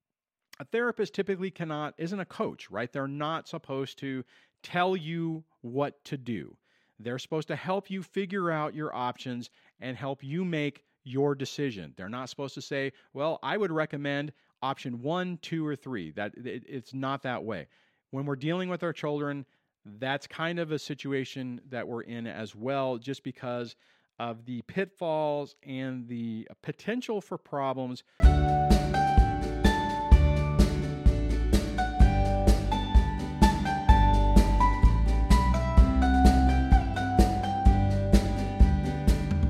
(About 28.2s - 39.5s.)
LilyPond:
<<
  \new Staff \with { instrumentName = "Mandolin" } { \time 4/4 \key g \major \tempo 4 = 127 fis''4. g''4. a''4 | d''2. r8 fis''8 | g''4. a''4. a''8 g''8 | a''4. b''4. b''8 e''8~ |
e''8 fis''4 g''8 e''8 fis''4 g''8~ | g''2. r4 | }
  \new Staff \with { instrumentName = "Steel-string acoustic guitar" } { \time 4/4 \key g \major <d a d' fis' a'>4 <a d' fis' a'>8 <d' fis' a'>8 <a d' fis' a'>8 <d' fis' a'>8 <a d' fis' a'>4 | <d a d' fis' a'>4 <a d' fis' a'>8 <d' fis' a'>8 <a d' fis' a'>8 <d' fis' a'>8 <a d' fis' a'>4 | <g, d g b d' g'>4 <g b d' g'>8 <g b d' g'>8 <g b d' g'>8 <g b d' g'>8 <g b d' g'>4 | <g, d g b d' g'>4 <g b d' g'>8 <g b d' g'>8 <g b d' g'>8 <g b d' g'>8 <g b d' g'>4 |
<c g c' e' g'>4 <g c' e' g'>8 <c' e' g'>8 <g c' e' g'>8 <c' e' g'>8 <g c' e' g'>4 | <g, d g b d' g'>4 <g b d' g'>8 <g b d' g'>8 <g b d' g'>8 <g b d' g'>8 <g b d' g'>4 | }
  \new Staff \with { instrumentName = "Upright bass" } { \clef bass \time 4/4 \key g \major d,2 a,,2 | d,2 a,,2 | g,,2 d,2 | g,,2 a,,4 b,,4 |
c,2 g,2 | g,,2 d,2 | }
  \new DrumStaff \with { instrumentName = "Drums" } \drummode { \time 4/4 <bd sn>8 sn8 <hhp bd sn>8 sn16 sn16 <bd sn>8 sn8 <hhp bd sn>8 sn8 | <bd sn>8 sn8 <hhp bd sn>8 sn8 <bd sn>8 sn8 <hhp bd sn>8 sn8 | <bd sn>8 sn8 <hhp bd sn>8 sn8 <bd sn>8 sn8 <hhp bd sn>8 sn8 | <bd sn>8 sn8 <hhp bd sn>8 sn16 sn16 <bd sn>8 sn8 <hhp bd sn>8 sn8 |
<bd sn>8 sn16 sn16 <hhp bd sn>8 sn8 <bd sn>8 sn8 <hhp bd sn>8 sn8 | <bd sn>8 sn8 <hhp bd sn>8 sn8 <bd sn>8 sn8 <hhp bd sn>8 toml16 tomfh16 | }
>>